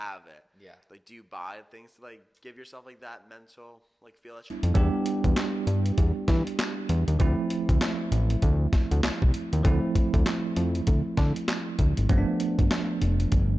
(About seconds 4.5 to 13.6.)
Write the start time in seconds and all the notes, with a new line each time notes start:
Already playing: G3 B3 D4 E4
4.63 F2, closed hi-hat
4.74 E2 G3 B3 D4 G4, kick, closed hi-hat
5.06 closed hi-hat
5.24 E2, kick, closed hi-hat
5.36 snare, clap, closed hi-hat
5.67 G2, closed hi-hat
5.86 closed hi-hat
5.98 E2, kick, closed hi-hat
6.28 E3, kick, snare, closed hi-hat
6.47 closed hi-hat
6.59 snare, clap, closed hi-hat
6.89 E2, closed hi-hat
7.08 D#2, closed hi-hat
7.19 D2 F3 A3 C4 E4, kick, closed hi-hat
7.50 closed hi-hat
7.69 D2, kick, closed hi-hat
7.81 snare, clap, closed hi-hat
8.12 A1, closed hi-hat
8.30 closed hi-hat
8.42 D2, kick, closed hi-hat
8.73 kick, snare, closed hi-hat
8.91 D2, closed hi-hat
9.03 C2, snare, clap, closed hi-hat
9.22 C2, kick
9.34 closed hi-hat
9.53 D#2, closed hi-hat
9.63 D2 F3 A3 C4 E4, kick, closed hi-hat
9.95 kick, closed hi-hat
10.14 D2, kick, closed hi-hat
10.26 snare, clap, closed hi-hat
10.56 F2, closed hi-hat
10.75 closed hi-hat
10.87 D2, kick, closed hi-hat
11.17 D3, kick, snare, closed hi-hat
11.36 closed hi-hat
11.48 snare, clap, closed hi-hat
11.79 D2, kick, closed hi-hat
11.97 G#1, closed hi-hat
12.09 G1 F3 A3 B3 C#4, kick, closed hi-hat
12.18 D4
12.40 closed hi-hat
12.59 G1, kick, closed hi-hat
12.71 snare, clap, closed hi-hat
13.02 F1, closed hi-hat
13.20 closed hi-hat
13.32 G1, kick, closed hi-hat